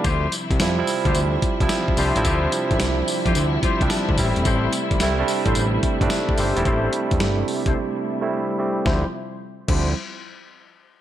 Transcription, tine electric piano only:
X:1
M:4/4
L:1/16
Q:"Swing 16ths" 1/4=109
K:Dm
V:1 name="Tine electric piano"
z4 [F,G,CE] [F,G,CE]4- [F,G,CE] z [F,G,CE]2 z [F,G,CD] [F,G,CE]- | [F,G,CE]4- [F,G,CE] z6 [F,G,CD]2 z [G,A,CE]2- | [G,A,CE]3 z [G,A,CE] [G,A,CD]4- [G,A,CD] z [G,A,CD]2 z [G,A,CG] [G,A,CE]- | [G,A,CE]4- [G,A,CE] z6 [G,A,CE]2 z [G,A,CG]2 |
[F,G,CE] z4 z [F,G,CE]2 z8 |]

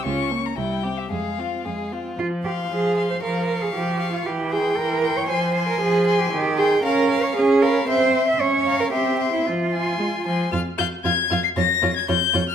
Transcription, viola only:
X:1
M:2/4
L:1/8
Q:1/4=115
K:Fm
V:1 name="Viola"
D B, G, C | A, C A, C | F,2 F,2 | F,2 F,2 |
=E,2 E,2 | F,2 F,2 | E,2 D2 | D2 C2 |
D2 C2 | F,2 A, F, | F F F F | F F F F |]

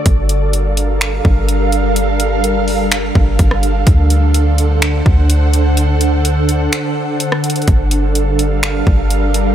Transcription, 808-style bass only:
X:1
M:4/4
L:1/8
Q:1/4=126
K:Gm
V:1 name="808-style bass" clef=bass
G,,,4- G,,, G,,,3- | G,,,4- G,,, G,,, G,,,2 | D,,4- D,, D,,3- | D,,4 z4 |
G,,,4- G,,, G,,,3 |]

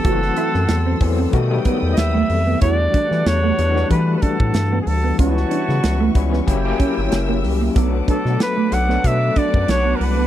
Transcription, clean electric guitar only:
X:1
M:4/4
L:1/16
Q:"Swing 16ths" 1/4=93
K:Bm
V:1 name="Clean electric guitar"
F z E z2 =C z C z2 B, z2 A, z B, | E z D z2 A, z B, z2 D z2 B, z B, | C z D z2 A, z B, z2 C z2 ^A, z A, | B, z D z2 A, z B, z2 D z2 B, z B, |]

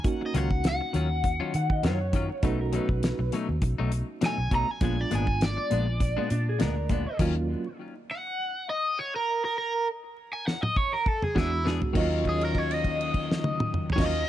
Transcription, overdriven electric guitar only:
X:1
M:4/4
L:1/16
Q:"Swing 16ths" 1/4=101
K:Ebm
V:1 name="Overdriven electric guitar"
g e g2 g12 | z12 a2 b a | a =d a2 d12 | z6 g4 e2 d B2 B |
B2 z3 a g e d B =A _A =E2 z2 | z2 A B d e8 d e2 |]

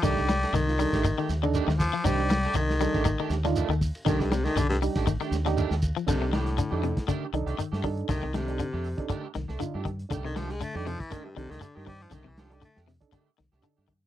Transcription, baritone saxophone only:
X:1
M:4/4
L:1/16
Q:"Swing 16ths" 1/4=119
K:Cdor
V:1 name="Baritone saxophone" clef=bass
G,4 E,6 z4 F,2 | G,4 E,6 z6 | E, G,, C, E, D, G,, z8 z2 | C,2 A,,6 z8 |
E,2 C,6 z8 | z E, F, _A, =A, G, F, =E, _E, G,, C, E, D, E, G, F, | E, =E, F, G, A,2 z8 z2 |]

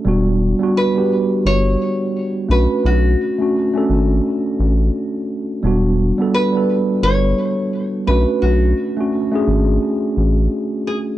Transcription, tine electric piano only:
X:1
M:4/4
L:1/16
Q:"Swing 16ths" 1/4=86
K:Edor
V:1 name="Tine electric piano"
[G,B,DF]2 z [G,B,DF] z [G,B,DG]4- [G,B,DG] z4 [A,CDF]2- | [A,CDF]2 z [A,CDF] z [A,CDA]4- [A,CDA] z6 | [G,B,DF]2 z [G,B,DA] z [G,B,DA]4- [G,B,DA] z4 [A,CDF]2- | [A,CDF]2 z [A,CDF] z [A,CD^G]4- [A,CDG] z6 |]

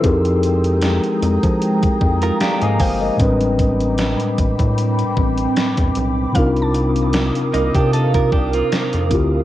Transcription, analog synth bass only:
X:1
M:4/4
L:1/16
Q:"Swing 16ths" 1/4=76
K:C
V:1 name="Analog synth bass" clef=bass
F,,4- F,, z F,, F,3 F,,2 z _A,, G,,,2 | A,,,4- A,,, z A,,, A,,3 A,,,2 z E,, B,,,2 | C,,4- C,, z C,, C,3 C,,2 z F,, D,,2 |]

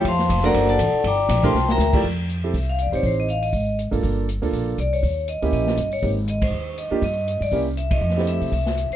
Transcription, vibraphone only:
X:1
M:4/4
L:1/16
Q:"Swing" 1/4=241
K:F
V:1 name="Vibraphone"
[cfac']6 [Bd_gb]4 [Ad^fa]6 | [dgbd']6 [cgac']4 [Begb]4- [Begb] z | z8 e2 f2 d2 _d2 | c2 _e2 f2 e6 z4 |
z12 d2 _d2- | _d4 _e4 e6 d2 | z4 _e2 c6 e4 | _e6 d2 z4 =e2 _e2- |
_e4 =e4 e6 z2 |]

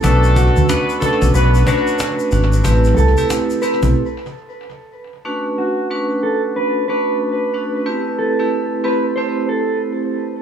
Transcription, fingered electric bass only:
X:1
M:4/4
L:1/16
Q:"Swing 16ths" 1/4=92
K:Bphr
V:1 name="Fingered electric bass" clef=bass
B,,,3 D,, z3 B,,, B,,,2 z4 ^G,,,2 | A,,,2 C,, z4 B,,, z8 | z16 | z16 |]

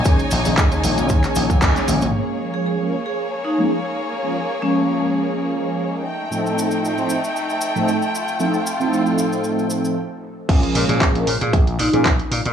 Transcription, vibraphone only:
X:1
M:4/4
L:1/16
Q:"Swing 16ths" 1/4=115
K:Bbdor
V:1 name="Vibraphone"
z16 | z3 A A z2 A z2 E z4 z | z3 D3 z8 z2 | z16 |
z16 | z3 A A z2 A z2 E z4 z |]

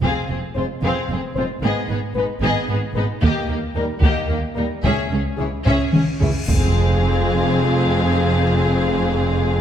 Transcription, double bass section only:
X:1
M:6/8
L:1/8
Q:3/8=75
K:Fm
V:1 name="Double bass section" clef=bass
F,,, F,,, F,,, F,,, F,,, F,,, | A,,, A,,, A,,, A,,, A,,, A,,, | E,, E,, E,, E,, E,, E,, | D,, D,, D,, D,, D,, D,, |
F,,,6- | F,,,6 |]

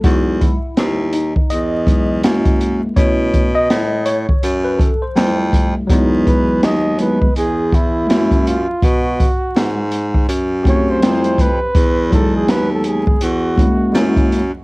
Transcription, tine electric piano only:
X:1
M:4/4
L:1/16
Q:"Swing 16ths" 1/4=82
K:E
V:1 name="Tine electric piano"
F2 E4 D2 d6 z2 | c3 d3 c3 B A =c2 z3 | [F,=G,^G,B,D]6 [F,G,B,E]2 z4 [G,^A,CE]2 z2 | z8 z2 [A,=CE=G]2 [=G,A,CE]2 z2 |
z2 [F,G,B,D]6 z2 [=G,^G,^A,CE]2 [G,A,CE]2 z2 |]
V:2 name="Tine electric piano"
[F,G,D]2 z8 [F,G,D]2 [G,^A,E]4 | [A,CE]2 z8 z2 [=G,A,E]4 | z16 | z16 |
z16 |]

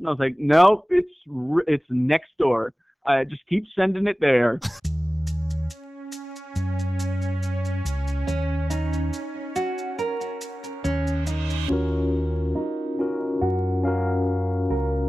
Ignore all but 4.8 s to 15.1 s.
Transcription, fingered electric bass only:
X:1
M:4/4
L:1/8
Q:1/4=70
K:Ebm
V:1 name="Fingered electric bass" clef=bass
E,,2 z2 G,,3 D,, | E,,2 z4 E,,2 | E,,2 z2 G,,3 D,, |]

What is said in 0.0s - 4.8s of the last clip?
And I was like, no, it's r- it's next door. I just keep sending it there.